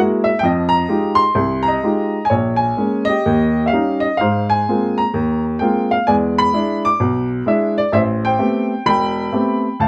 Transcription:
upright piano
Already playing: G#3 A#3 E4 F#4 A#4
0.24 E5
0.39 F2 F3 G5
0.45 D#5
0.69 A#5
0.88 G#3 D#4 F4 G4
1.15 C6
1.35 C2
1.63 A#5
1.68 D#5
1.83 G#3 D#4 F4 G4
2.25 G#5
2.30 A#1 C#5
2.56 G#5
2.77 G#3 A#3 C#4
3.05 D#5
3.09 G4
3.26 D#2
3.66 E5 F5
3.73 G3 C#4 D#4
4.00 D#5
4.17 G#2 C5 F5
4.50 G#5
4.69 G#3 A#3 C4 F4
4.98 A#5
5.14 D#2
5.59 G#3 A#3 C4 F4 G5
5.91 F5
6.07 E2 G#3 D5 G#5
6.38 B5
6.53 G#3 D4 E4
6.85 D6
7.00 B1
7.46 G#3 D4 E4 E5
7.78 D5
7.92 A1 C5 E5
8.25 C5 G5
8.39 A3 B3 C4 G4
8.86 E1 G5 B5
9.33 A3 B3 C4 G4
9.80 D2 F5 A5

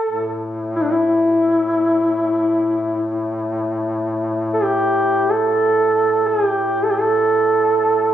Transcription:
duduk
Already playing: A4
0.04 A2
0.76 E4
0.83 D4
0.92 E4
4.54 A4
4.63 G4
5.30 A4
6.27 G#4
6.46 G4
6.83 A4
6.90 G4
6.99 A4

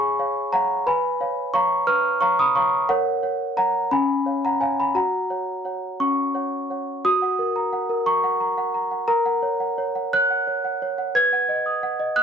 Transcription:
celesta
Already playing: G#4 C#5 F5 G#5 B5 C#6
0.19 C#5 F5
0.52 C#5 F5 F#5 A#5
0.87 B4 G#5 B5
1.21 C#5 F5
1.54 C#5 F5 A#5 C#6
1.87 B4 C#6 F6
2.21 C#5 F5 A#5 C#6
2.39 B5 D#6
2.56 C#5 F5 A#5 C#6
2.89 A#4 C#5 F#5
3.23 C#5 F#5
3.57 C#5 F#5 A#5
3.91 C#4 G#5 B5
4.26 C#5 F5
4.45 F#5 A#5
4.61 C#5 F5 G#5
4.80 G#5 B5
4.95 F#4 F#5 A#5
5.30 C#5 F#5
5.65 C#5 F#5
6.00 C#4 C#6
6.34 C#5 F#5
6.70 C#5 F#5
7.05 F#4 D#6
7.22 F#5
7.39 A#4
7.56 A#5
7.73 F#5
7.89 A#4
8.06 A#5 C#6
8.24 F#5
8.40 A#5
8.58 F#5
8.74 A#5
8.91 F#5
9.08 A#4 A#5
9.26 F#5
9.43 C#5
9.60 F#5
9.78 C#5
9.95 F#5
10.13 C#5 F#6
10.30 F#5
10.47 C#5
10.65 F#5
10.82 C#5
10.98 F#5
11.15 B4 G#6
11.33 F#5
11.49 D#5
11.66 D#6
11.83 F#5
12.00 D#5
12.16 D#6 F#6

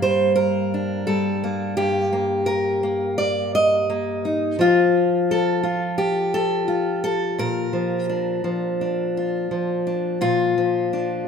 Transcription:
steel-string acoustic guitar
Already playing: G2 A#3
0.02 G3 C5
0.36 A#4
0.74 D4
1.07 G3 A4
1.44 A#3
1.77 G2 G4
2.13 A#3
2.46 A#4
2.83 A#3
3.18 D5
3.55 D#5
3.90 A#3
4.25 D#4
4.59 F3 F4
5.31 A4
5.63 F4
5.98 G4
6.34 A4
6.68 F4
7.04 A4
7.38 A#2 A#4
7.73 F3
8.09 D4
8.44 F3
8.81 D4
9.17 F4
9.51 F3
9.87 D4
10.21 A#2 F4
10.58 F3
10.93 D4

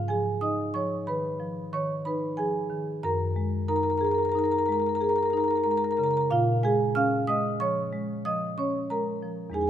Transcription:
marimba
Already playing: G#2
0.08 F3 G#4 G#5
0.41 D#4 D#5 D#6
0.74 F3 C#5 C#6
1.07 D#3 B4 B5
1.40 F3
1.73 D#3 C#5 C#6
2.05 D#4 B4 B5
2.37 F3 G#4 G#5
2.70 D#3
3.03 F#2 A#4 A#5
3.36 G#3
3.68 D#4 A#4 A#5
3.76 A#4 A#5
3.83 A#4 A#5
3.90 A#4 A#5
3.98 G#4 A#4 A#5
4.04 A#4 A#5
4.11 A#4 A#5
4.18 A#5
4.23 A#4 A#5
4.29 A#4 A#5
4.35 D#4 A#4 A#5
4.44 A#4 A#5
4.51 A#4 A#5
4.58 A#4 A#5
4.66 G#3 A#4 A#5
4.72 A#4 A#5
4.80 A#4 A#5
4.86 A#4 A#5
4.95 A#4 A#5
5.01 G#4 A#4 A#5
5.09 A#4 A#5
5.16 A#4 A#5
5.23 A#4 A#5
5.30 D#4 A#4 A#5
5.37 A#4 A#5
5.44 A#4 A#5
5.51 A#5
5.55 A#4 A#5
5.64 G#3 A#4 A#5
5.71 A#4 A#5
5.77 A#4 A#5
5.84 A#4 A#5
5.91 A#4 A#5
5.97 C#3 A#4 A#5
6.04 A#4 A#5
6.11 A#4 A#5
6.17 A#4 A#5
6.30 A#2 F4 F5
6.63 G#3 G#4 G#5
6.95 C#4 F5 F6
7.27 G#3 D#5 D#6
7.60 F3 C#5 C#6
7.93 G#3
8.25 F3 D#5 D#6
8.58 C#4 C#5 C#6
8.90 G#3 A#4 A#5
9.22 F3
9.50 E2 G#3 D#4
9.54 G#4 G#5
9.61 G#4 G#5

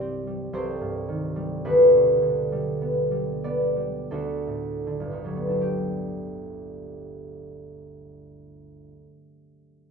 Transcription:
harp
Already playing: C2 G2 E3 G3 G4 C5 D5 E5
0.01 C4
0.27 G3
0.53 C2 G4 A4 C5
0.81 G2
1.08 D#3
1.36 G3
1.65 D2 D4 G4 B4
1.94 B2
2.22 D3
2.52 G3
2.81 B3
3.11 G3
3.44 B3 D5
3.76 G3
4.11 D2 D4 F#4 A4
4.47 A2
4.87 D3
5.00 G1
5.12 D2
5.24 F#3 G3
5.36 B3
5.49 D4
5.61 G4

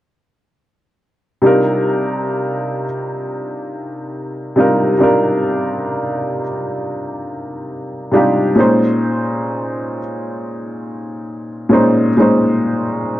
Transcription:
upright piano
1.42 C3 G3 D4 D#4
1.46 F4 A#4
4.56 C3 G3 D4 D#4 F4
4.60 A#4
4.98 C3 G3 D4 D#4
5.03 F4 A#4
8.12 C3 G3 D4 D#4 F4
8.17 G4
8.55 A#2 G#3 C#4 D#4
8.60 C5
11.69 A#2 G#3 C#4 D#4
11.74 C5
12.17 A#2 G#3 C#4 D#4
12.22 C5

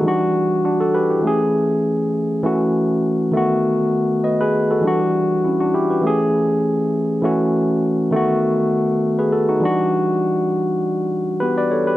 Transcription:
tine electric piano
Already playing: D#4
0.02 E3 G3 D4
0.08 F#4
0.65 D4 F#4
0.80 F#4 A4
0.94 G4 B4
1.10 E4 G4
1.21 E3 A3
1.25 C#4 G#4
2.43 E3 A3 C#4 F#4
3.31 D#3 A3 B3
3.37 F#4
4.24 B4 D#5
4.41 G#4 B4
4.71 F#4 A4
4.82 E3 G3 D4
4.87 F#4
5.44 C#4 E4
5.61 D4 F#4
5.74 E4 G4
5.90 G4 B4
6.01 E3 A3 C#4
6.07 G#4
7.22 E3 A3 C#4 F#4
8.11 D#3 A3 B3
8.16 F#4
9.19 G#4 B4
9.32 F#4 A4
9.49 D#4 F#4
9.60 E3 G3 D4
9.65 F#4
11.40 B3 G4 B4
11.58 B4 D5
11.71 A4 C#5
11.87 G4 B4

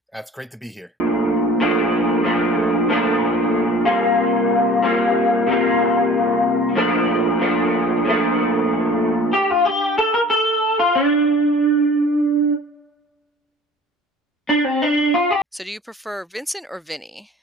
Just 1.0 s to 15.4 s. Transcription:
clean electric guitar
Already playing: A#2 F3 A3 D4
1.60 A#2 F3 A3 D4
2.24 A#2 F3 A3 D4
2.89 A#2 F3 A3 D4
3.85 C3 G3 A#3 F4
4.83 C3 G3 A#3 F4
5.47 C3 G3
5.51 A#3 F4
6.76 A#2 F3 A3 D4
7.40 A#2 F3 A3 D4
8.05 A#2 F3
8.09 A3 D4
9.33 G4
9.50 F4
9.65 G4
9.98 A4
10.14 A#4
10.30 A4
10.79 F4
10.95 D4
14.49 D4
14.64 C4
14.82 D4
15.14 F4
15.31 G4

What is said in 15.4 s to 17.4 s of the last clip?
So, do you prefer Vincent or Vinny?